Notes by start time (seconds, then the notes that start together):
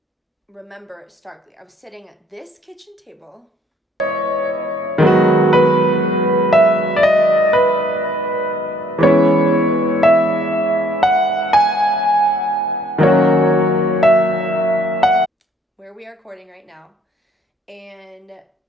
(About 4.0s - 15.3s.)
Already playing: E3 G#3 B3 C#4 E4 C#5
4.98 D#3 F#3 G#3
5.05 B3 F#4
5.53 B4
6.53 E5
6.96 D5
7.03 D#5
7.53 B4
8.99 E3 G#3 B3
9.03 C#4 E4 C#5
10.03 E5
11.03 F#5
11.53 G#5
12.98 D#3 F#3
13.03 A#3 C#4 C#5
13.07 F#4
14.03 E5
15.03 F#5